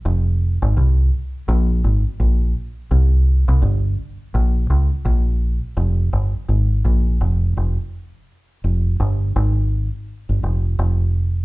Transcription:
X:1
M:4/4
L:1/16
Q:"Swing 16ths" 1/4=84
K:Fm
V:1 name="Fingered electric bass" clef=bass
F,,,3 A,,, C,,2 z2 B,,,2 A,,, z B,,,2 z2 | C,,3 C,, G,,,2 z2 B,,,2 D,, z B,,,3 z | F,,,2 G,,, z A,,,2 B,,,2 F,,,2 F,,, z4 z | F,,,2 G,,,2 A,,,3 z2 G,,, F,,,2 F,,,4 |]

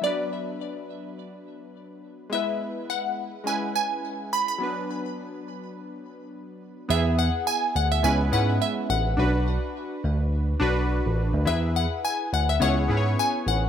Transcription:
X:1
M:4/4
L:1/16
Q:"Swing 16ths" 1/4=105
K:Bdor
V:1 name="Synth pluck"
d12 z4 | e4 f4 g2 g4 b b- | b6- b z8 z | e2 f2 g2 f e g2 f2 e2 f2- |
f8- f2 z6 | e2 f2 g2 f e f4 g2 f2 |]
V:2 name="Synth keys"
[F,B,DB]16 | [G,B,EB]8 [G,CEB]8 | [F,B,DB]16 | [B,EG]6 z2 [G,B,CEB]2 [G,B,CEB]4 z2 |
[DFB]6 z4 [DFB]4 z2 | [EGB]6 z2 [B,CEGc]2 [B,CEGBc]4 z2 |]
V:3 name="Tine electric piano" clef=bass
z16 | z16 | z16 | E,,3 z3 D,,2 C,,2 G,,2 z2 A,,,2 |
B,,,3 z3 D,,4 B,,,3 A,,,2 D,, | E,,3 z3 D,,2 C,,2 G,,2 z2 A,,,2 |]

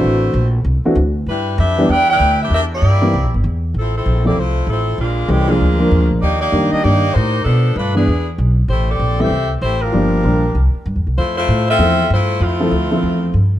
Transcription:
X:1
M:4/4
L:1/8
Q:"Swing" 1/4=194
K:Cmix
V:1 name="Saxophone section"
[A,E^Fc]3 z4 z | [G,DE=B]2 [DGBe]2 [EBdg] [EBdg]2 [DGBe] | [DGBe] [B,EGd]4 z3 | [K:F] [F,CEA] [F,CEA]2 [B,EGd] [A,EFc]2 [F,CEA]2 |
[_A,B,DF]2 [E,A,CG] [A,B,DF]4 z | [B,_EGd] [B,EGd]2 [B,DG_e] [B,EGd]2 [EGBc]2 | [F,=B,DA]2 [A,DF=B] [E,B,D_A]2 z3 | [A,EGc] [CGAd]2 [CGAe]2 z [A,EGc] [G,DFB]- |
[G,DFB]4- [G,DFB] z3 | [A,EFc] [A,EFc]2 [CFAe]3 [A,EFc]2 | [A,CEF]6 z2 |]
V:2 name="Grand piano"
[E,A,CD^F]2 z3 [E,A,CDF] z2 | z3 [E,G,=B,DG] z4 | z3 [E,G,B,CG] z4 | [K:F] z3 [F,A,CEA] z4 |
z2 [E,G,A,_DG] [F,_A,B,=D_A]2 [F,A,B,DB]3 | z2 [_E,G,B,DG]2 [E,G,B,DG] z3 | z3 [E,_A,=B,D_A] z4 | z3 [E,G,A,CG] z4 |
[F,G,B,DG]2 [F,G,B,DB] z4 z | z4 [F,A,CEA] z3 | z [F,A,CEA] z [F,A,CAe]3 z2 |]
V:3 name="Upright bass" clef=bass
A,,,2 B,,,2 C,, z D,,2 | G,,2 F,,2 E,,2 D,,2 | E,,2 G,,2 (3C,, B,,, G,,, E,,2 | [K:F] A,,,2 B,,,2 C,,2 A,,,2 |
B,,,2 C,,2 D,,2 (3E,, D,, B,,, | _E,,2 F,, z G,,2 A,,2 | =B,,2 G,,2 E,,2 =B,,,2 | A,,,2 B,,,2 C,,2 A,,,2 |
G,,,2 B,,,2 C,, z (3G,, E,, C,, | F,,2 A,,2 E,,2 G,,2 | F,,2 D,,2 E,,2 G,,2 |]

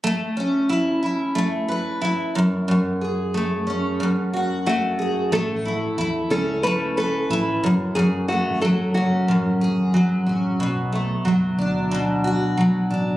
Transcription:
X:1
M:4/4
L:1/16
Q:"Swing 16ths" 1/4=91
K:A
V:1 name="Nylon-string guitar"
z16 | z12 F4 | A6 A2 B2 A6 | G2 F2 A2 F8 z2 |
z16 |]
V:2 name="Steel-string acoustic guitar"
A,2 C2 E2 E2 A,2 B2 E2 F,,2 | F,,2 G2 A,2 C2 F,,2 F2 A,2 G2 | A,2 E2 E2 C2 A,2 B2 E2 F,,2 | F,,2 A,2 F,2 C2 F,,2 G2 F,2 C2 |
B,,2 A,2 F,2 D2 B,,2 F2 F,2 D2 |]
V:3 name="Fingered electric bass" clef=bass
z16 | z16 | A,,,4 E,,2 C,,6 A,,,2 F,,,2 | F,,,3 G,,,2 z F,,,2 A,,,2 G,,,4 A,,,2 |
B,,,4 F,,,2 D,,6 B,,,2 A,,,2 |]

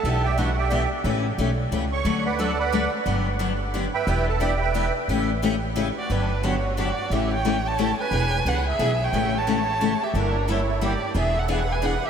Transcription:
X:1
M:3/4
L:1/16
Q:"Swing" 1/4=178
K:Glyd
V:1 name="Violin"
z12 | z12 | z12 | z12 |
z12 | z8 z2 d2 | B4 c4 d4 | e2 g4 a4 ^g2- |
^g4 f2 e4 =g2- | g2 a8 e2 | _B4 c4 d4 | e2 f2 f2 ^g2 f2 e2 |]
V:2 name="Accordion"
[Aa]2 [Gdeg]2 [Ff]2 [Gdeg]4 z2 | z8 z2 [cc']2- | [cc']2 [Bdfb]2 [Adfa]2 [Bdfb]4 z2 | z8 z2 [Begb]2- |
[Begb]2 [Aa]2 [Gdeg]2 [Begb]4 z2 | z8 z2 F2 | D4 F4 F4 | G2 c4 c4 B2- |
B4 B2 ^G4 c2- | c2 c8 G2 | D4 E4 G4 | ^G2 A2 B2 B2 B2 =G2 |]
V:3 name="Steel-string acoustic guitar"
[B,,E,B,DG]2 z2 [B,,E,B,DG] z3 [B,,E,B,DG] z3 | [C,E,A,CG]2 z2 [C,E,A,CG] z3 [C,E,A,CG] z3 | [D,F,A,DFB]2 z2 [D,F,A,DFB] z3 [D,F,A,DFB] z3 | [D,F,B,DG]2 z2 [D,F,B,DG] z3 [D,F,B,DG] z3 |
[E,B,DG]2 z2 [E,B,DG] z3 [E,B,DG] z3 | [C,E,A,CG]2 z2 [C,E,A,CG] z3 [C,E,A,CG] z3 | [D,F,B,DG]2 z2 [D,F,B,DG] z3 [D,F,B,DG] z3 | [C,E,A,CG]2 z2 [C,E,A,CG] z3 [C,E,A,CG] z3 |
[E,B,D^G]2 z2 [E,B,DG] z3 [E,B,DG] z3 | [C,E,A,CG]2 z2 [C,E,A,CG] z3 [C,E,A,CG] z3 | [D,G,_B,EG]2 z2 [D,G,B,EG] z3 [D,G,B,EG] z3 | [E,B,D^G]2 z2 [E,B,DG] z3 [E,B,DG] z3 |]
V:4 name="Upright bass" clef=bass
B,,,12 | A,,,4 B,,,4 C,,4 | D,,12 | G,,,12 |
E,,,12 | A,,,12 | G,,,12 | A,,,12 |
E,,,4 C,,4 B,,,4 | A,,,12 | G,,,12 | E,,,12 |]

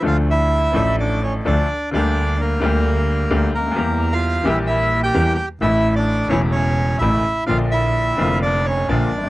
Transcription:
X:1
M:4/4
L:1/16
Q:1/4=129
K:Dm
V:1 name="Bandoneon"
[Ff]2 [Ee]6 [Dd]2 [^C^c]2 [Dd]4 | [Dd]4 [B,B]8- [B,B]2 [B,B]2- | [B,B]3 [Ff]3 [Ee]2 [Ee]3 [Gg]3 [Gg]2 | [Ee]3 [Dd]3 [^C^c]2 [Cc]4 [Ee]4 |
[Ff]2 [Ee]6 [Dd]2 [^C^c]2 [Dd]4 |]
V:2 name="Upright piano" clef=bass
[D,,D,F,A,DA]6 [A,,,A,,F,A,DA]6 [D,,D,F,A,DA]2 z2 | [D,,D,G,B,G]6 [D,,D,G,B,G]6 [D,,D,G,B,G]2 z/2 ^C,,/2 D,,/2 _E,,/2 | [E,,G,B,G]6 [B,,,B,,E,G,B,G]6 [E,,E,G,B,G]2 z2 | [A,,,A,,E,A,E]6 [E,,,E,,^C,E,A,E]6 [A,,,A,,C,E,A,E]2 z2 |
[B,,,B,,D,F,B,D]6 [F,,,F,,D,F,B,F]6 [B,,,B,,D,F,B,F]2 z/2 G,,,/2 ^G,,,/2 z/2 |]
V:3 name="Double bass" clef=bass
D,,6 A,,,6 D,,2 z2 | D,,6 D,,6 D,,2 D,,2 | E,,6 B,,,6 E,,2 z2 | A,,,6 E,,,6 A,,,2 z2 |
B,,,6 F,,,6 B,,,2 ^G,,,2 |]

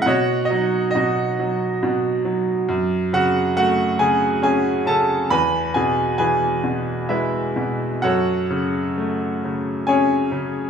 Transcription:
X:1
M:3/4
L:1/8
Q:1/4=68
K:F#dor
V:1 name="Grand piano"
[Fcdf] [Dd] [DFd]2 z2 | z [Ff] [Ff] [Gg] [Gg] [Aa] | [Bgb] [Gg] [GBg]2 [EBe]2 | [FAcf]4 [Gcg]2 |]
V:2 name="Grand piano" clef=bass
B,, F, B,, F, B,, F, | F,, C, A, C, C C, | E,, B,, E, B,, G, B,, | F,, C, A, C, C C, |]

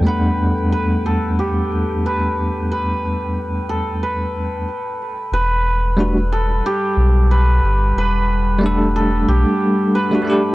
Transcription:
X:1
M:4/4
L:1/16
Q:"Swing 16ths" 1/4=91
K:Em
V:1 name="Synth texture"
g16- | g12 z4 | z16 | z16 |]
V:2 name="Hammered dulcimer"
B4 B2 A2 G4 B3 z | B6 A2 B6 z2 | B6 A2 G4 B3 z | B6 A2 G4 B3 z |]
V:3 name="Ambient pad"
[A,A]16- | [A,A]12 z4 | [G,f]16- | [G,f]16 |]
V:4 name="Tine electric piano"
[E,,G,A,B,Df]16- | [E,,G,A,B,Df]12 z4 | z4 [G,A,DF] z8 z3 | z4 [G,A,DA]8- [G,A,DA] [G,A,DF] [G,A,DG]2 |]
V:5 name="Sub bass" clef=bass
z16 | z16 | E,,,8 z2 B,,,4 G,,,2 | E,,,8 B,,,2 z6 |]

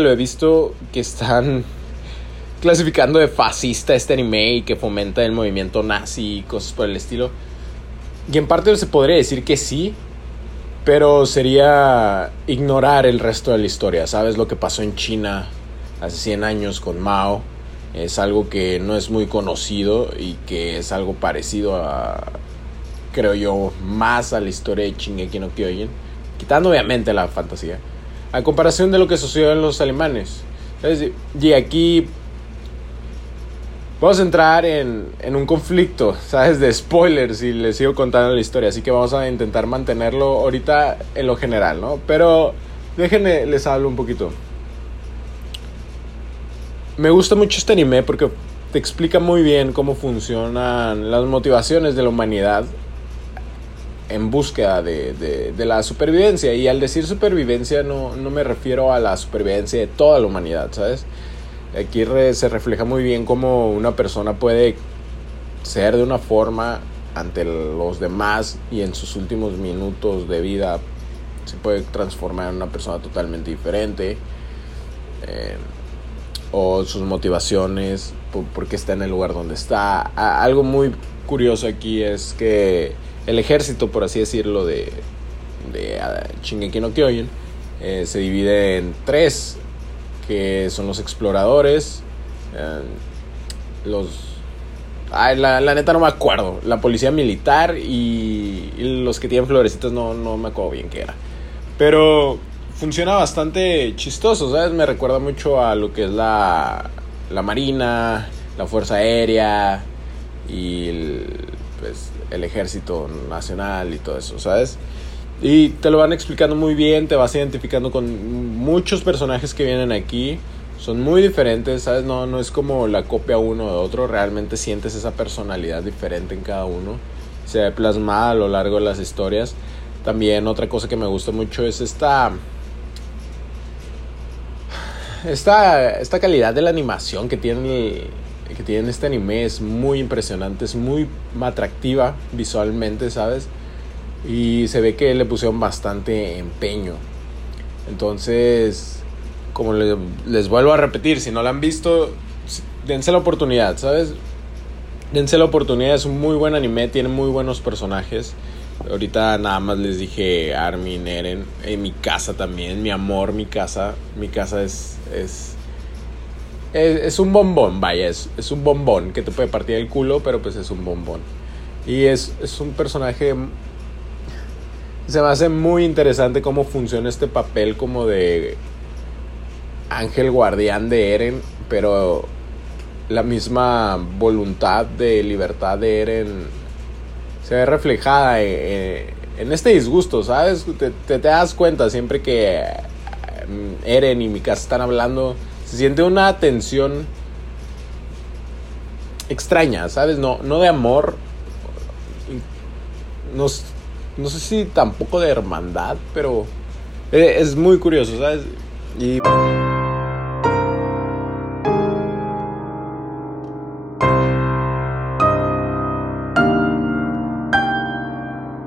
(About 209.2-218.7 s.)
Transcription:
X:1
M:4/4
L:1/8
Q:1/4=51
K:Cm
V:1 name="Grand piano"
[cc']2 [Bb]2 [Aa]3 z | [cc']2 [ee']2 [ff']2 [gg']2 |]
V:2 name="Grand piano" clef=bass
C,,2 G,,2 [E,A,EG]4 | C,,2 G,,2 [E,B,DG]4 |]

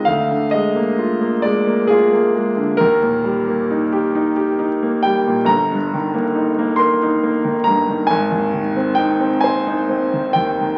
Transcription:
X:1
M:12/8
L:1/16
Q:3/8=44
K:Eb
V:1 name="Grand piano"
f2 e4 d2 A4 B8- B2 g2 | b6 c'4 b2 a4 g2 a4 g2 |]
V:2 name="Grand piano"
D,, D, A, B, F B, A, B, F B, A, D, E,, B,, G, B, E G E G E B, G, B,, | G,,, G,, E, B, E B, B E B, E, G,, E, A,,, E,, E, C E C c E C E, E,, E, |]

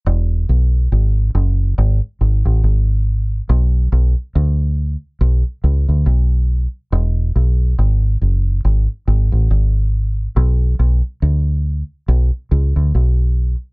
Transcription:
X:1
M:4/4
L:1/16
Q:"Swing 16ths" 1/4=70
K:Bdor
V:1 name="Fingered electric bass" clef=bass
E,,,2 B,,,2 G,,,2 F,,,2 G,,, z G,,, A,,, G,,,4 | B,,,2 B,,, z D,,3 z B,,, z C,, D,, B,,,3 z | E,,,2 B,,,2 G,,,2 F,,,2 G,,, z G,,, A,,, G,,,4 | B,,,2 B,,, z D,,3 z B,,, z C,, D,, B,,,3 z |]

